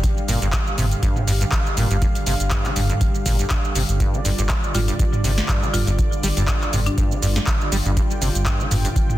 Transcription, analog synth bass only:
0.28 G1
0.42 G1
0.78 G1
1.27 G1
1.77 G1
1.90 G1
2.27 G1
2.40 G1
2.76 G1
3.26 G1
3.75 G1
3.89 G1
4.25 G1
4.38 G1
4.75 G1
5.24 G1
5.74 G1
5.87 G1
6.23 G1
6.37 G1
6.73 G1
7.22 G1
7.72 G1
7.86 G1
8.22 G1
8.35 G1
8.71 G1

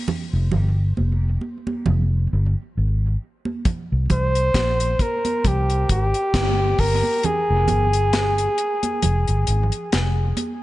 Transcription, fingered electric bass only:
0.33 F1
0.54 G1
0.98 F1
1.88 F1
2.33 G1
2.77 G#1
3.92 C2
4.11 C2
4.55 A#1
5.46 C2
5.90 G#1
6.35 G1
6.79 G1
7.50 F1
7.70 G1
9.04 F1
9.29 G1
9.48 G#1
9.93 F1

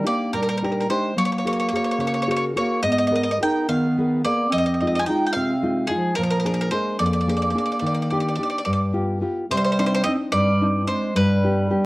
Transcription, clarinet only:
0.07 A#3
0.35 G3
0.89 G#3
1.16 A#3
2.58 A#3
2.87 B3
3.43 D#4
3.69 B3
4.25 A#3
4.50 C4
5.02 F4
5.07 D#4
5.29 D#4
5.36 C4
5.93 F3
6.16 F3
6.72 G#3
6.99 A#3
9.48 G3
10.04 C4
10.32 G3
10.89 G#3
11.16 G3

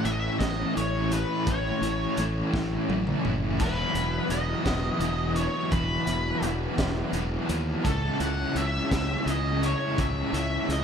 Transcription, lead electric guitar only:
0.05 E5
0.12 D#5
0.20 E5
0.40 D#5
0.77 C#5
1.13 B4
1.47 C#5
3.61 B4
4.31 D#5
5.36 C#5
5.71 B4
7.84 A4
8.21 F#5
8.57 E5
9.30 D#5
9.65 C#5
10.01 E5
10.35 E5
10.72 D#5

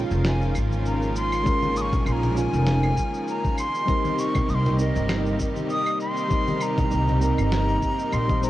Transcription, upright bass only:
0.11 F1
0.55 G#1
2.07 A#1
2.53 F1
4.49 C2
4.96 G1
6.91 C2
7.38 G1
8.13 A#1

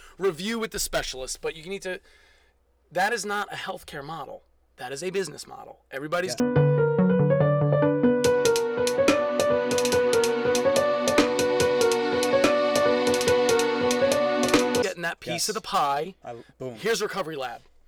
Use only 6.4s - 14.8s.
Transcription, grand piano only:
Already playing: B4
6.56 B4
6.78 A#4
7.09 B4
7.30 C#5
7.40 D5
7.72 D5
7.82 B4
8.04 B4
8.25 B4
8.45 A#4
8.77 B4
8.98 C#5
9.09 D5
9.39 D5
9.50 B4
9.71 B4
9.93 B4
10.13 A#4
10.45 B4
10.65 C#5
10.77 D5
11.07 D5
11.18 B4
11.39 B4
11.60 B4
11.81 A#4
12.12 B4
12.33 C#5
12.44 D5
12.76 D5
12.86 B4
13.07 B4
13.27 B4
13.49 A#4
13.81 B4
14.01 C#5
14.12 D5
14.44 D5
14.53 B4
14.75 B4

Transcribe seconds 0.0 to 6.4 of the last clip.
review with the specialist but you need to that is not a healthcare model that is a business model everybody's Yes.